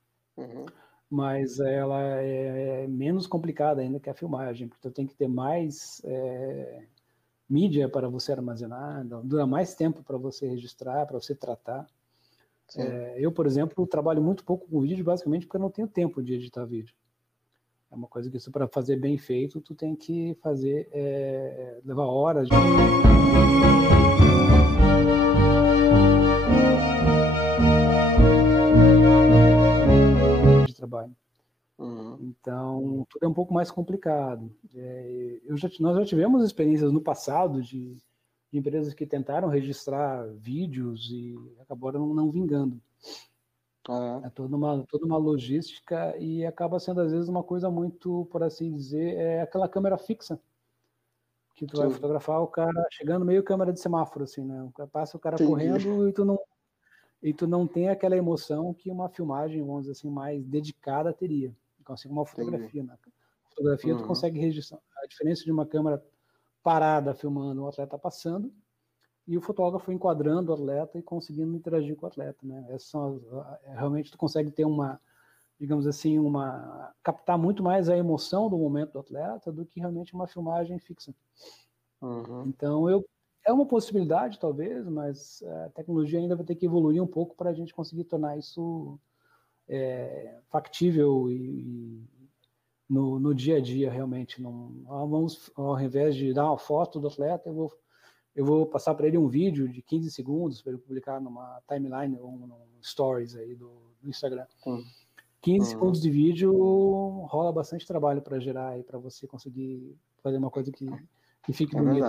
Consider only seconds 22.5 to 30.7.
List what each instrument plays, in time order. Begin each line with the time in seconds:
Already playing: trombone section F3 C#4, cello section C#4, french horn section F4
22.50 violin section C#5 C#6
22.76 double bass section A#1, tuba A#1, viola section C#4 F4, violin section A#4 C#5
23.04 double bass section C#2, tuba C#2, trombone section E3, cello section C#4, viola section C#4 E4, french horn section E4, violin section G#4 C#5 C#6, taiko
23.32 double bass section C#2, tuba C#2, viola section C#4 E4, french horn section G#4, violin section G#4 C#5
23.60 tuba C#2, double bass section C#2, viola section C#4 E4, violin section G#4 C#5, french horn section A#4
23.90 tuba C#2, double bass section C#2, viola section C#4 E4, french horn section G#4, violin section G#4 C#5, taiko low-mid
24.18 tuba D2, double bass section D2, trombone section F#3 C4, french horn section A3 F#4, viola section A3 D4, cello section D4, violin section F#4 C5 D6, taiko low-mid
24.48 tuba D2, double bass section D2, viola section A3 D4, violin section F#4 C5, taiko low
24.77 double bass section G1, cello section G2, french horn section D4, viola section A#4, violin section D5 G5, taiko
25.06 viola section A#4, violin section D5 G5
25.34 double bass section G1, cello section G2, viola section A#4, violin section D5 G5
25.63 viola section A#4, violin section D5 G5
25.91 double bass section G1, cello section G2, viola section A#4, violin section D5 G5
26.19 viola section A#4, violin section D5 G5
26.47 double bass section D#2, cello section D#2, french horn section C4, viola section A#4, violin section D#5 F#5
26.75 french horn section A#3, viola section A#4, violin section D#5 F#5
27.04 double bass section D#2, cello section D#2, viola section A#4, violin section D#5 F#5
27.32 viola section A#4, violin section D#5 F#5
27.60 cello section D#2, double bass section D#2, french horn section A#3, viola section A#4, violin section D#5 F#5
27.88 viola section A#4, violin section D#5 F#5
28.17 double bass section A#1, cello section A#2, french horn section D#4, viola section A#4, violin section C#5 F5, taiko
28.45 viola section A#4, violin section C#5 F5
28.74 double bass section A#1, cello section A#2, viola section A#4, violin section C#5 F5
29.01 viola section A#4, violin section C#5 F5
29.30 double bass section A#1, cello section A#2, viola section A#4, violin section C#5 F5
29.57 viola section A#4, violin section C#5 F5
29.85 double bass section C#2, cello section C#3, french horn section C#4, viola section G#4, violin section C#5 E5
30.15 french horn section B3, viola section G#4, violin section C#5 E5
30.41 double bass section C#2, cello section C#3, viola section G#4, violin section C#5 E5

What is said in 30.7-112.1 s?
de trabalho. Uhum. Então, tudo é um pouco mais complicado. É, eu já, nós já tivemos experiências no passado de de empresas que tentaram registrar vídeos e acabaram não, vingando. É toda uma, toda uma logística e acaba sendo, às vezes, uma coisa muito, por assim dizer, é aquela câmera fixa. Que tu Sim. vai fotografar o cara chegando meio câmera de semáforo, assim, né? Passa o cara Sim. correndo e tu não e tu não tem aquela emoção que uma filmagem, vamos dizer assim, mais dedicada teria. Assim como uma fotografia, né? Fotografia uhum. tu consegue registrar. A diferença de uma câmera parada filmando o atleta passando e o fotógrafo enquadrando o atleta e conseguindo interagir com o atleta, né? Essas são as, é, realmente tu consegue ter uma, digamos assim, uma captar muito mais a emoção do momento do atleta do que realmente uma filmagem fixa. Uhum. Então eu é uma possibilidade talvez, mas a tecnologia ainda vai ter que evoluir um pouco para a gente conseguir tornar isso é, factível e, e no, no dia a dia, realmente. Não, vamos, ao invés de dar uma foto do atleta, eu vou, eu vou passar para ele um vídeo de 15 segundos para ele publicar numa timeline ou num stories aí do, do Instagram. Hum. 15 hum. segundos de vídeo rola bastante trabalho para gerar e para você conseguir fazer uma coisa que, que fique é bonita.